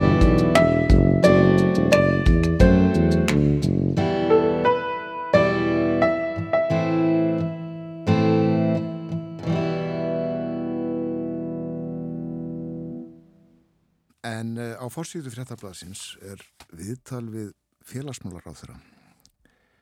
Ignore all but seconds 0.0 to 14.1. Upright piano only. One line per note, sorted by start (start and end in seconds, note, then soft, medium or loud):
0.00 0.57 D5 medium
0.55 1.20 E5 medium
1.24 1.90 D5 medium
1.92 2.62 D5 medium
2.61 3.25 C5 medium
4.30 4.66 A4 medium
4.65 5.29 B4 medium
5.34 6.04 D5 medium
6.02 6.52 E5 medium
6.53 8.72 E5 medium